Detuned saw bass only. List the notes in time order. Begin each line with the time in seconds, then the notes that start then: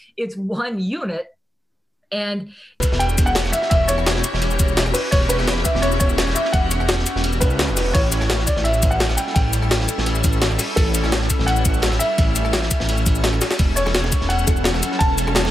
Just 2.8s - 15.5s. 2.92 E1
3.18 E1
3.45 E1
3.71 E1
3.98 E1
4.33 E1
4.59 E1
4.86 E1
5.12 E1
5.39 E1
5.75 E1
6.01 E1
6.27 E1
6.54 E1
6.80 E1
7.16 E1
7.42 C#2
7.69 E1
7.95 A1
8.21 A1
8.57 A1
8.83 A1
9.10 A1
9.36 A1
9.63 A1
9.98 A1
10.24 A1
10.51 A1
10.77 A1
11.04 A1
11.39 A1
11.65 A1
11.92 A1
12.18 A1
12.45 A1
12.80 A1
13.06 A1
13.33 A1
13.59 E1
13.86 E1
14.21 E1
14.48 E1
14.74 E1
15.01 E1
15.27 E1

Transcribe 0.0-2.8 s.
it's one unit and